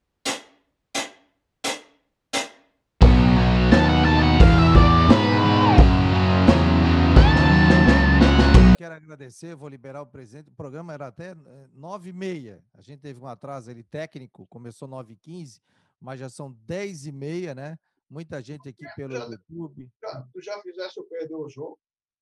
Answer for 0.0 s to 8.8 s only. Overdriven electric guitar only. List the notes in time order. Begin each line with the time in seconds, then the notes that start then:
3.02 B2 F#3 B3
3.37 B2 F#3 B3
3.72 B2 F#3 B3
4.06 B2 F#3 B3
4.41 E2 B2 E3
4.75 E2 B2 E3
5.10 E2 B2 E3
5.44 E2 B2 E3
5.78 F#2 C#3 F#3
6.13 F#2 C#3 F#3
6.49 F#2 C#3 F#3
6.83 F#2 C#3 F#3
7.17 F#2 C#3 F#3
7.50 F#2 C#3 F#3
7.85 F#2 C#3 F#3
8.20 F#2 C#3 F#3
8.55 B2 F#3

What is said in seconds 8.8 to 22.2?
quero agradecer, vou liberar o presente. O programa era até eh, nove e meia. A gente teve um atraso ali técnico, começou nove e quinze, mas já são dez e meia, né? Muita gente aqui pelo já, YouTube. Já, tu já fizesse eu perder o jogo?